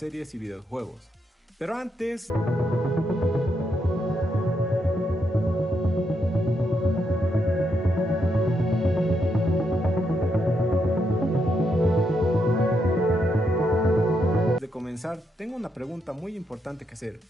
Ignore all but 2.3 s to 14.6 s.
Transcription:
Already playing: E3 A3 G#4 B4
2.35 A2
2.47 B2
2.59 B2
2.72 B2
2.84 C#3
2.97 E3
3.09 F#3
3.22 F#2
3.35 C#3
3.47 F#2 E3 A3 F#4 C#5
3.59 E3
3.72 F#2
3.84 F#2
3.97 F#3
4.09 E3
4.22 F#2
4.34 A2
4.47 B2
4.59 B2
4.72 B2
4.84 F#2
4.97 F#3
5.10 F#2
5.22 F#2
5.34 A2
5.47 F#2
5.59 E3
5.72 F#2
5.85 F#2
5.97 F#3
6.10 E3
6.22 F#2
6.35 A2
6.47 B2
6.60 B2
6.72 B2
6.85 F#2
6.97 F#3
7.10 F#2
7.22 F#2
7.35 A2
7.47 F#2
7.60 E3
7.72 F#2
7.85 F#2
7.97 F#3
8.10 E3
8.22 F#2
8.35 A2
8.47 B2
8.60 B2
8.72 B2
8.85 F#2
8.97 F#3
9.10 F#2
9.22 F#2
9.35 A2
9.47 F#2
9.60 E3
9.72 F#2
9.85 F#2
9.97 F#3
10.10 E3
10.22 F#2
10.34 A2
10.47 B2
10.59 B2
10.72 F#2
10.85 F#2
10.97 F#3
11.09 A2
11.22 C#4
11.34 C#3
11.47 F#2 B4
11.59 E3
11.72 F#2 A4
11.84 F#2
11.97 A2
12.09 E3
12.22 F#2 B4
12.34 A2
12.47 B2 C#5
12.59 B2
12.72 B2
12.84 F#2
12.97 F#3 A4
13.09 F#2
13.22 F#2
13.34 A2
13.47 F#2 A4
13.60 E3
13.72 F#2
13.85 F#2
13.97 A2
14.10 E3
14.22 F#2 C#5
14.35 A2
14.47 B2 B4

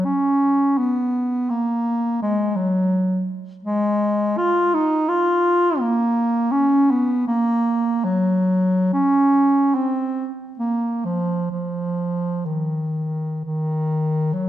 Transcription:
0.05 C#4
0.78 B3
1.50 A#3
2.22 G#3
2.56 F#3
3.63 G#3
4.37 F4
4.74 D#4
5.09 F4
5.79 A#3
6.51 C#4
6.91 B3
7.28 A#3
8.05 F#3
8.93 C#4
9.75 C4
10.59 A#3
11.05 F3
11.51 F3
12.46 D#3
13.45 D#3
14.33 F#3

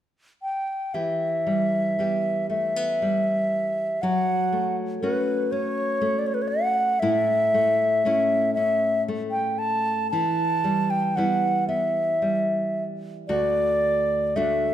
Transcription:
0.42 G5
0.94 E3 G4 E5
1.47 G3
1.99 G3 B3 G4
2.50 A3 E5
2.76 B3
3.02 G3
4.02 F#3 F#4 F#5
4.52 A3
5.01 A3 C#4 F#4 B4
5.52 C#4 C#5
6.01 A3
6.19 D5
6.26 C#5
6.34 B4
6.42 C#5
6.48 F#5
7.00 A2 E4 E5
7.54 A3
8.05 A3 C#4 E4
8.54 C#4 E5
9.08 A3
9.31 G5
9.58 A5
10.11 E3 E4 A5
10.64 G3
10.90 G5
11.16 G3 B3 E4 F#5
11.68 B3 E5
12.22 G3
13.28 D2 F#4 D5
14.36 A3 D4 F#4 E5

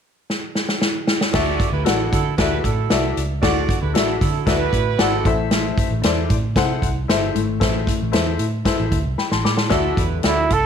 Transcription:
0.30 snare
0.55 snare
0.69 snare
0.82 snare
1.07 snare
1.21 snare
1.33 D2 D3 F#4 A4 D5 E5, kick, snare, crash
1.60 kick, closed hi-hat
1.72 D2 E4 G4 B4
1.85 A1 E4 F#4 A4 D5 F#5, snare, closed hi-hat
2.11 D3 E4 F#4 A4, kick, closed hi-hat
2.37 D2 E4 F#4 G4 A4 B4 D5 E5, kick, snare, closed hi-hat
2.64 A2 E4 F#4 A4, kick, closed hi-hat
2.90 C2 F#4 A4 D5 E5, snare, closed hi-hat
3.17 C#2, closed hi-hat
3.42 D2 D3 F#4 A4 D5 F#5, kick, snare, closed hi-hat
3.69 kick, closed hi-hat
3.81 D2 E4 G4 B4
3.94 A1 E4 F#4 A4 D5 E5, snare, closed hi-hat
4.21 D3 E4 F#4 A4, kick, closed hi-hat
4.46 D2 E4 F#4 A4 B4 D5 E5, kick, snare, closed hi-hat
4.73 A2, kick, closed hi-hat
4.99 G#1 C4 E4 F#4 A4 D5 F#5, snare, closed hi-hat
5.25 A1 A2 E4 A4 C5 E5, kick, closed hi-hat
5.51 snare, closed hi-hat
5.78 kick, closed hi-hat
5.91 A1
6.03 E2 E4 A4 C5 D5, snare, closed hi-hat
6.30 A2, kick, closed hi-hat
6.56 C3 E4 A4 C5 F#5, kick, snare, closed hi-hat
6.82 C2, kick, closed hi-hat
7.08 G1 E4 A4 C5 E5, snare, closed hi-hat
7.35 G#1 A2, closed hi-hat
7.60 A1 E4 A4 C5 E5, kick, snare, closed hi-hat
7.87 kick, closed hi-hat
8.02 A1
8.12 E2 E4 A4 C5 E5, snare, closed hi-hat
8.39 A2, closed hi-hat
8.65 E4 A4 C5 E5, kick, snare, closed hi-hat
8.80 A1
8.92 D2, kick, closed hi-hat
9.05 C2
9.18 G5 B5, snare
9.32 A1 A5 C6, snare
9.45 A2 B5 D6, snare
9.57 A5 C6, snare
9.70 D2 D3 E4 F#4 A4 D5 E5, kick, snare, closed hi-hat
9.97 E2 E4 G4 B4, kick, closed hi-hat
10.23 D2 F#4 A4 D5 E5, snare, closed hi-hat
10.27 E4
10.49 C2 E4 F#4 A4, kick, closed hi-hat
10.53 A4

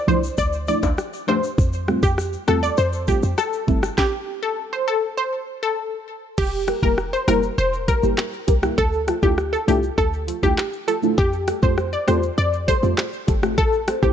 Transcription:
0.07 C2 F3 A3 D4 E4 C5, shaker
0.23 shaker
0.38 D2 D5, kick, shaker
0.53 shaker
0.67 F3 A3 D4 E4 D5, shaker
0.83 D2, kick, high timbale, shaker
0.98 cross-stick, shaker
1.13 shaker
1.27 F3 A3 D4 G4 C5, high timbale, shaker
1.43 shaker
1.58 F2, kick, shaker
1.73 shaker
1.87 G3 A3 C4 F4, cross-stick, shaker
2.03 F2 G4, kick, shaker
2.18 cross-stick, shaker
2.33 shaker
2.47 E2 G3 A3 C4 F4 A4, cross-stick, shaker
2.63 D5, shaker
2.77 F2 C5, shaker
2.93 shaker
3.07 G3 A3 C4 F4 G4, kick, shaker
3.23 F2, shaker
3.38 A4, cross-stick, shaker
3.53 shaker
3.67 G1 G3 A3 C4 E4, kick, shaker
3.83 cross-stick, shaker
3.98 G4, kick, snare
4.43 A4
4.73 C5
4.88 A4
5.17 C5
5.63 A4
6.38 E1 G4, kick, crash, shaker
6.53 shaker
6.67 G4 A#4, cross-stick, closed hi-hat, shaker
6.82 E1 G3 A#3 E4 G4 A#4, kick, shaker
6.98 cross-stick, shaker
7.13 C5, shaker
7.27 F1 G3 A#3 E4 G4 A#4, cross-stick, closed hi-hat, shaker
7.43 shaker
7.58 E1 C5, shaker
7.73 shaker
7.87 G4 A#4, kick, closed hi-hat, shaker
8.02 G1 G3 A#3 E4 G4 A#4, shaker
8.18 cross-stick, clap, shaker
8.33 shaker
8.47 C2 G4 A#4, kick, closed hi-hat, shaker
8.62 G3 A#3 E4 G4 A#4, cross-stick, shaker
8.78 D2 A4, kick, shaker
8.93 shaker
9.07 F4 A4, cross-stick, closed hi-hat, shaker
9.22 D2 A3 D4 E4 F4 G4 A4, kick, shaker
9.38 cross-stick, shaker
9.53 A4, shaker
9.67 C2 A3 D4 E4 F4 G4 A4, closed hi-hat, shaker
9.83 shaker
9.98 D2 A4, kick, shaker
10.13 shaker
10.27 F4 A4, closed hi-hat, shaker
10.42 D2 A3 D4 E4 F4 G4, kick, shaker
10.58 cross-stick, clap, shaker
10.73 shaker
10.87 F4 A4, closed hi-hat, shaker
11.02 A3 D4 E4 F4 A4, shaker
11.18 F2 G4, kick, shaker
11.33 shaker
11.47 G4 A4, cross-stick, closed hi-hat, shaker
11.62 F2 A3 C4 F4 G4 A4 C5, kick, shaker
11.78 cross-stick, shaker
11.93 D5, shaker
12.07 E2 A3 C4 F4 G4 A4 C5, cross-stick, closed hi-hat, shaker
12.23 shaker
12.38 F2 D5, shaker
12.53 shaker
12.67 G4 A4 C5, kick, closed hi-hat, shaker
12.82 F2 A3 C4 F4 G4 A4, shaker
12.98 cross-stick, clap, shaker
13.13 shaker
13.27 G1 G4 A4, kick, closed hi-hat, shaker
13.42 A3 C4 F4 G4 A4, cross-stick, shaker
13.58 A1 A4, kick, shaker
13.73 shaker
13.87 A4 C5, cross-stick, closed hi-hat, shaker
14.02 A1 A3 C4 E4 G4 A4 C5, kick, shaker

